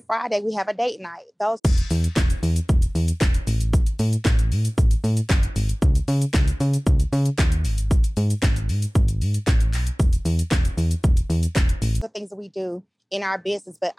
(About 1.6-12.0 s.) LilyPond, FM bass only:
\new Staff \with { instrumentName = "FM bass" } { \clef bass \time 4/4 \key cis \minor \tempo 4 = 115 e,,8 e,8 e,,8 e,8 e,,8 e,8 e,,8 a,,8~ | a,,8 a,8 a,,8 a,8 a,,8 a,8 fis,,8 gis,,8 | cis,8 cis8 cis,8 cis8 cis,8 cis8 dis,8 gis,,8~ | gis,,8 gis,8 gis,,8 gis,8 gis,,8 gis,8 a,,8 b,,8 |
e,,8 e,8 e,,8 e,8 e,,8 e,8 e,,8 a,,8 | }